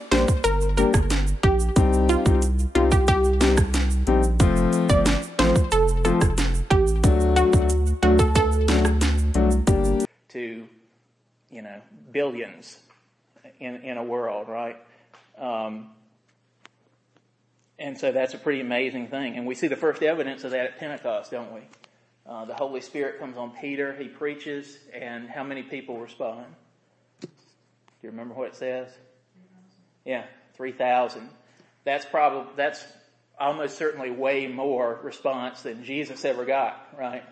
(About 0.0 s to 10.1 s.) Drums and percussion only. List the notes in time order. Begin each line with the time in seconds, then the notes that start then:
0.12 snare, closed hi-hat
0.28 kick, shaker
0.44 closed hi-hat, shaker
0.61 shaker
0.78 closed hi-hat, shaker
0.94 kick, cross-stick, shaker
1.10 snare, closed hi-hat, shaker
1.27 shaker
1.43 kick, closed hi-hat
1.60 shaker
1.76 kick, closed hi-hat, shaker
1.93 shaker
2.09 closed hi-hat, shaker
2.26 kick, shaker
2.42 closed hi-hat, shaker
2.59 shaker
2.75 closed hi-hat
2.92 kick, shaker
3.07 kick, closed hi-hat, shaker
3.24 shaker
3.41 snare, closed hi-hat, shaker
3.57 kick, cross-stick, shaker
3.74 snare, closed hi-hat, shaker
3.91 shaker
4.07 closed hi-hat
4.23 shaker
4.40 kick, closed hi-hat, shaker
4.56 shaker
4.73 closed hi-hat, shaker
4.89 kick, shaker
5.06 snare, closed hi-hat, shaker
5.23 shaker
5.39 snare, closed hi-hat
5.55 kick, shaker
5.71 closed hi-hat, shaker
5.88 shaker
6.05 closed hi-hat, shaker
6.21 kick, cross-stick, shaker
6.38 snare, closed hi-hat, shaker
6.54 shaker
6.71 kick, closed hi-hat
6.87 shaker
7.04 kick, closed hi-hat, shaker
7.20 shaker
7.36 closed hi-hat, shaker
7.53 kick, shaker
7.70 closed hi-hat, shaker
7.86 shaker
8.03 closed hi-hat
8.19 kick, shaker
8.35 kick, closed hi-hat, high timbale, shaker
8.52 shaker
8.68 snare, closed hi-hat, shaker
8.85 cross-stick, shaker
9.01 snare, closed hi-hat, shaker
9.18 shaker
9.34 closed hi-hat
9.51 shaker
9.67 kick, closed hi-hat, shaker
9.84 shaker
10.00 closed hi-hat, shaker